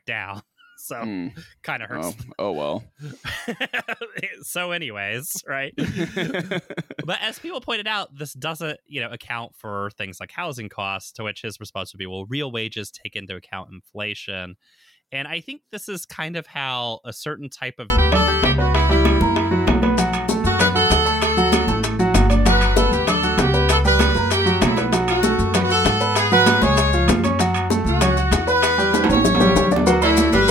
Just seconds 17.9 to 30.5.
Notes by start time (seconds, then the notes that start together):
Already playing: B3 B4 B5
17.96 D2 G4, high conga
18.12 D4 A4 D5 D6, high bongo, high conga, low conga, high timbale
18.28 G4 G5 G6, high conga
18.42 C#2 G4, high bongo, low bongo, high conga, high timbale, low timbale
18.58 B3 F#4 B4 B5, high conga
18.74 E4, high bongo, high conga, high timbale
18.89 G3 E4 G4 G5, high conga
19.05 high bongo, high conga, high timbale
19.21 F#2 A#3 A#4 A#5, high bongo, high conga
19.36 high bongo, high conga, high timbale
19.51 F#3 F#4 F#5, high bongo, high conga
19.67 B1, high bongo, low bongo, high conga, high timbale, low timbale
19.82 B3 B4 B5, high bongo, high conga, high timbale
19.98 F#3 F#4 F#5, high bongo, high conga, high timbale, maracas
20.13 high conga, high timbale, maracas
20.29 A3 A4 A5, high bongo, high conga, maracas
20.44 F#2 F#4, high conga, maracas
20.59 B3 B4 B5, high bongo, high conga, low conga, high timbale, maracas
20.74 F#4 A4 F#5 F#6, high conga, low conga, maracas
20.90 D2, high bongo, low bongo, high conga, high timbale, maracas
21.06 A3 A4 A5, high conga, maracas
21.21 A4, high bongo, high conga, high timbale, maracas
21.37 F#3 F#4 F#5, high conga, maracas
21.52 high bongo, high conga, high timbale, maracas
21.67 A1 A3 A4 A5, high bongo, high conga, maracas
21.84 high bongo, high timbale, maracas
21.99 F#3 F#4 F#5, high bongo, maracas
22.14 G1, high bongo, low bongo, high conga, high timbale, low timbale, maracas
22.30 D4 D5 D6, high bongo, high conga, high timbale, maracas
22.45 F#3 F#4 B4 F#5, high bongo, high conga, high timbale, maracas
22.61 high timbale, maracas
22.76 B3 A4 B4 B5, high bongo, high conga, maracas
22.91 D2 G4, high conga, maracas
23.07 D4 A4 D5 D6, high bongo, high conga, low conga, high timbale, maracas
23.23 F#4 F#5 F#6, high conga, low conga, maracas
23.37 C#2 G4, high bongo, low bongo, high conga, high timbale, low timbale, maracas
23.53 B3 B4 B5, high conga, maracas
23.69 A4, high bongo, high conga, high timbale, maracas
23.84 G3 G4 B4 G5, high conga, maracas
23.99 high bongo, high conga, high timbale, maracas
24.15 F#2 A#3 A#4 A#5, high bongo, high conga, maracas
24.30 G4, high bongo, high conga, high timbale, maracas
24.46 F#3 F#4 F#5, high bongo, high conga, maracas
24.61 B1 E4, high bongo, low bongo, high conga, high timbale, low timbale, maracas
24.77 B3 B4 B5, high bongo, high conga, high timbale, maracas
24.92 F#3 F#4 F#5, high bongo, high conga, high timbale, maracas
25.08 F#4, high conga, high timbale, maracas
25.23 A3 A4 A5, high bongo, high conga, maracas
25.39 F#2, high conga, maracas
25.54 B3 F#4 B4 B5, high bongo, high conga, low conga, high timbale, maracas
25.59 G4
25.64 F#4
25.70 F#4 A4 F#5 F#6, high conga, maracas
25.85 G#2, high bongo, low bongo, high timbale, maracas
26.00 B3 B4 B5, high conga, maracas
26.15 G#4, high bongo, high conga, high timbale, maracas
26.31 F#3 F#4 B4 F#5, high conga, maracas
26.46 high bongo, high conga, high timbale, maracas
26.62 C#2 G#3 G#4 C#5 G#5, high bongo, high conga, maracas
26.77 high bongo, high conga, high timbale, maracas
26.93 F3 F4 F5, high bongo, high conga, maracas
27.08 F#2, high bongo, low bongo, high conga, high timbale, low timbale, maracas
27.24 C#4 C#5 C#6, high bongo, high conga, high timbale, maracas
27.39 F#3 F#4 F#5, high bongo, high conga, high timbale, maracas
27.54 high conga, high timbale, maracas
27.70 A3 A4 A5, high bongo, high conga, maracas
27.84 C#2 F#4, high conga, maracas
28.01 C#4 C#5 C#6, high bongo, high conga, low conga, high timbale, maracas
28.17 F#4 F#5 F#6, high conga, maracas
28.31 E2, high bongo, low bongo, high timbale, maracas
28.47 B3 B4 B5, high conga, maracas
28.62 high bongo, high conga, high timbale, maracas
28.78 G3 G4 G5, high conga, maracas
28.94 high bongo, high conga, high timbale, maracas
29.04 high conga, high timbale
29.09 A1 C#4 C#5 C#6, high bongo, maracas
29.14 high conga, low timbale
29.25 high bongo, low conga, maracas
29.35 low conga, low timbale
29.40 G3 G4 G5, low bongo, maracas
29.45 low conga, low timbale
29.55 D2, low bongo, maracas
29.66 low conga
29.71 D4 D5 D6, low bongo, maracas
29.76 low conga, low timbale
29.87 F#3 F#4 F#5, cowbell, low agogo, maracas
30.02 A3 E4 A4 D5, cowbell, high conga, low agogo, maracas
30.17 cowbell, high conga, low timbale, maracas
30.32 G1 G3 G4 B4 G5, cowbell, high conga, low agogo, maracas